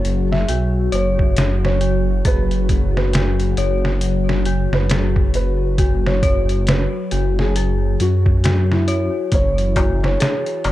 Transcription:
0.00 9.34 F#3 medium
0.00 0.49 F#4 medium
0.00 9.34 F#4 medium
0.00 2.25 G#4 medium
0.00 0.24 C#5 medium
0.00 0.92 C#5 loud
0.05 0.45 F#1 loud
0.05 closed hi-hat medium
0.32 0.88 E5 medium
0.32 snare soft
0.49 0.89 B1 medium
0.49 0.90 F#4 medium
0.49 closed hi-hat medium
0.92 2.22 F#1 medium
0.92 1.35 C#5 loud
0.92 1.56 C#5 loud
0.92 closed hi-hat medium
1.19 kick medium
1.37 snare loud
1.37 closed hi-hat medium
1.65 2.21 C#5 medium
1.65 snare soft
1.81 2.22 F#4 medium
1.81 closed hi-hat medium
2.25 3.54 F#1 medium
2.25 2.68 G#4 medium
2.25 2.89 B4 loud
2.25 kick loud
2.25 closed hi-hat medium
2.51 closed hi-hat soft
2.69 kick medium
2.69 closed hi-hat medium
2.97 3.74 B4 medium
2.97 snare soft
3.13 3.54 F#4 medium
3.13 snare loud
3.13 closed hi-hat medium
3.40 closed hi-hat soft
3.57 4.67 F#1 loud
3.57 4.00 C#5 medium
3.57 closed hi-hat medium
3.85 snare soft
4.01 closed hi-hat loud
4.29 snare medium
4.46 4.87 F#4 medium
4.46 closed hi-hat medium
4.72 5.31 F#1 medium
4.72 5.30 B4 medium
4.72 snare soft
4.90 5.33 G#4 medium
4.90 snare loud
4.90 closed hi-hat medium
5.16 kick loud
5.34 6.88 F#1 medium
5.34 5.97 B4 loud
5.34 closed hi-hat medium
5.78 6.20 F#4 medium
5.78 kick loud
5.78 closed hi-hat medium
6.06 6.62 C#5 medium
6.06 snare medium
6.23 6.65 C#5 loud
6.23 kick medium
6.23 closed hi-hat medium
6.49 closed hi-hat soft
6.67 7.30 B4 medium
6.67 snare loud
6.67 closed hi-hat medium
7.11 7.96 F#1 loud
7.11 7.52 F#4 medium
7.11 closed hi-hat medium
7.39 7.95 G#4 medium
7.39 snare soft
7.56 7.98 G#4 medium
7.56 closed hi-hat medium
8.00 9.09 F#2 medium
8.00 8.63 F#4 medium
8.00 closed hi-hat medium
8.26 kick loud
8.44 8.84 F#4 medium
8.44 snare loud
8.44 closed hi-hat medium
8.72 9.28 E4 medium
8.72 snare soft
8.88 9.30 C#5 loud
8.88 closed hi-hat medium
9.31 10.17 F#1 loud
9.31 10.71 E3 medium
9.31 10.71 E4 medium
9.31 9.95 C#5 loud
9.31 kick loud
9.31 closed hi-hat medium
9.31 darbuka tek soft
9.58 closed hi-hat soft
9.76 10.16 F#4 medium
9.76 kick medium
9.76 closed hi-hat medium
9.76 darbuka tek loud
10.04 10.71 C#5 medium
10.04 snare soft
10.04 darbuka tek soft
10.20 10.62 G#4 medium
10.20 snare loud
10.20 closed hi-hat medium
10.20 darbuka tek soft
10.46 closed hi-hat soft
10.64 10.71 F#1 loud
10.64 closed hi-hat medium
10.64 darbuka tek medium

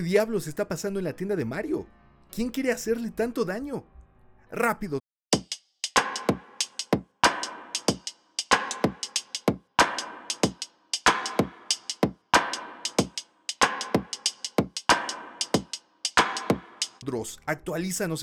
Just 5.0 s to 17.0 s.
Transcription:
5.33 kick loud
5.33 closed hi-hat medium
5.52 closed hi-hat soft
5.84 closed hi-hat medium
5.97 clap loud
5.97 closed hi-hat medium
6.16 closed hi-hat soft
6.29 kick loud
6.61 closed hi-hat medium
6.79 closed hi-hat soft
6.93 kick loud
7.24 clap loud
7.24 closed hi-hat medium
7.43 closed hi-hat soft
7.75 closed hi-hat medium
7.88 kick loud
7.88 closed hi-hat medium
8.07 closed hi-hat soft
8.39 closed hi-hat medium
8.52 clap loud
8.52 closed hi-hat medium
8.71 closed hi-hat soft
8.84 kick loud
9.03 closed hi-hat soft
9.16 closed hi-hat medium
9.35 closed hi-hat soft
9.48 kick loud
9.80 clap loud
9.80 closed hi-hat medium
9.98 closed hi-hat soft
10.30 closed hi-hat medium
10.43 kick loud
10.43 closed hi-hat medium
10.62 closed hi-hat soft
10.93 closed hi-hat medium
11.07 clap loud
11.07 closed hi-hat medium
11.26 closed hi-hat soft
11.39 kick loud
11.71 closed hi-hat medium
11.90 closed hi-hat soft
12.03 kick loud
12.34 clap loud
12.34 closed hi-hat medium
12.53 closed hi-hat soft
12.85 closed hi-hat medium
12.99 kick loud
12.99 closed hi-hat medium
13.18 closed hi-hat soft
13.49 closed hi-hat soft
13.62 clap loud
13.62 closed hi-hat medium
13.81 closed hi-hat soft
13.95 kick loud
14.13 closed hi-hat soft
14.26 closed hi-hat medium
14.45 closed hi-hat soft
14.58 kick loud
14.77 closed hi-hat soft
14.90 clap loud
14.90 closed hi-hat medium
15.09 closed hi-hat soft
15.41 closed hi-hat soft
15.54 kick loud
15.54 closed hi-hat medium
15.73 closed hi-hat soft
16.05 closed hi-hat soft
16.18 clap loud
16.18 closed hi-hat medium
16.37 closed hi-hat soft
16.50 kick loud
16.82 closed hi-hat medium

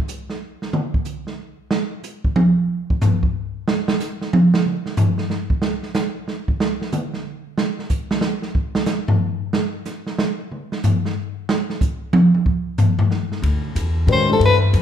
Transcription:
0.08 hi-hat pedal medium
0.30 snare soft
0.62 snare soft
0.73 mid tom medium
0.94 kick medium
1.05 hi-hat pedal medium
1.27 snare soft
1.71 snare medium
2.03 hi-hat pedal medium
2.24 kick medium
2.36 high tom loud
2.90 kick medium
3.01 floor tom loud
3.01 hi-hat pedal medium
3.23 kick medium
3.68 snare loud
3.88 snare loud
4.00 snare soft
4.00 hi-hat pedal medium
4.21 snare soft
4.33 high tom loud
4.54 snare medium
4.66 mid tom soft
4.86 snare soft
4.97 floor tom loud
4.97 hi-hat pedal medium
5.18 snare soft
5.30 snare medium
5.50 kick medium
5.62 snare medium
5.83 snare soft
5.94 snare medium
5.94 hi-hat pedal soft
6.28 snare soft
6.48 kick medium
6.60 snare medium
6.82 snare soft
6.92 hi-hat pedal medium
6.92 mid tom medium
7.14 snare soft
7.58 snare medium
7.79 snare soft
7.90 kick medium
7.90 hi-hat pedal medium
8.11 snare medium
8.21 snare medium
8.42 snare soft
8.55 kick medium
8.75 snare medium
8.86 snare medium
8.86 hi-hat pedal medium
9.08 floor tom loud
9.53 snare loud
9.85 snare soft
9.85 hi-hat pedal medium
10.07 snare soft
10.18 snare medium
10.52 mid tom soft
10.72 snare medium
10.83 floor tom medium
10.83 hi-hat pedal medium
11.05 snare medium
11.49 snare medium
11.70 snare soft
11.81 kick medium
11.81 hi-hat pedal medium
12.13 high tom loud
12.34 high tom soft
12.46 kick medium
12.78 floor tom loud
12.78 hi-hat pedal medium
12.99 floor tom loud
13.11 snare soft
13.32 snare soft
13.42 13.75 D2 medium
13.42 ride medium
13.75 14.06 E2 medium
13.75 hi-hat pedal medium
13.75 ride medium
14.07 14.39 A2 medium
14.07 14.28 D#3 medium
14.07 14.28 G#3 soft
14.07 14.28 C#4 soft
14.07 14.28 F#4 soft
14.07 14.28 B4 medium
14.07 ride medium
14.12 14.30 C5 medium
14.29 14.58 E3 medium
14.29 14.58 A3 soft
14.29 14.59 D4 soft
14.29 14.59 G4 soft
14.29 14.43 A4 medium
14.29 14.59 C5 medium
14.40 14.72 G2 medium
14.40 ride medium
14.45 14.57 B4 medium
14.73 14.82 F2 medium
14.73 hi-hat pedal medium
14.73 ride medium

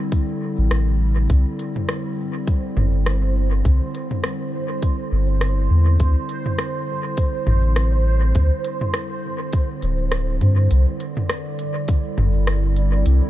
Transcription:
0.00 5.98 D3 medium
0.00 10.71 G3 medium
0.00 10.71 C4 medium
0.00 10.71 E4 medium
0.12 kick loud
0.12 closed hi-hat soft
0.58 0.69 A1 medium
0.71 1.27 A1 medium
0.71 cross-stick medium
0.71 closed hi-hat soft
1.30 1.45 C2 medium
1.30 10.73 C5 medium
1.30 kick loud
1.30 closed hi-hat soft
1.59 closed hi-hat soft
1.76 mid tom medium
1.89 cross-stick medium
1.89 closed hi-hat soft
2.48 kick loud
2.48 closed hi-hat soft
2.77 3.63 G1 medium
2.77 mid tom medium
3.06 cross-stick medium
3.06 closed hi-hat soft
3.65 3.80 C2 loud
3.65 kick loud
3.65 closed hi-hat soft
3.95 closed hi-hat soft
4.11 mid tom medium
4.24 cross-stick medium
4.24 closed hi-hat soft
4.82 kick loud
4.82 closed hi-hat soft
5.12 5.69 G1 medium
5.41 cross-stick medium
5.41 closed hi-hat soft
5.71 5.97 E2 medium
6.00 6.15 D2 medium
6.00 13.29 D3 medium
6.00 kick loud
6.00 closed hi-hat soft
6.29 closed hi-hat soft
6.46 mid tom medium
6.59 cross-stick medium
6.59 closed hi-hat soft
7.17 kick loud
7.17 closed hi-hat medium
7.47 8.33 A1 loud
7.47 mid tom medium
7.76 cross-stick medium
7.76 closed hi-hat soft
8.35 8.50 D2 medium
8.35 kick loud
8.35 closed hi-hat soft
8.65 closed hi-hat soft
8.81 mid tom medium
8.94 cross-stick medium
8.94 closed hi-hat soft
9.53 kick loud
9.53 closed hi-hat medium
9.82 10.39 D1 medium
9.82 closed hi-hat soft
10.12 cross-stick medium
10.12 closed hi-hat medium
10.41 10.68 G2 medium
10.41 closed hi-hat soft
10.41 mid tom medium
10.71 10.86 C2 medium
10.71 13.29 D5 medium
10.71 closed hi-hat medium
11.00 closed hi-hat soft
11.17 mid tom medium
11.29 13.29 G3 medium
11.29 cross-stick medium
11.29 closed hi-hat medium
11.57 13.29 E4 medium
11.57 closed hi-hat soft
11.88 kick loud
11.88 closed hi-hat medium
12.18 13.04 G1 loud
12.18 mid tom medium
12.37 13.29 C4 medium
12.47 cross-stick medium
12.47 closed hi-hat medium
12.76 closed hi-hat soft
13.06 13.21 C2 loud
13.06 closed hi-hat soft

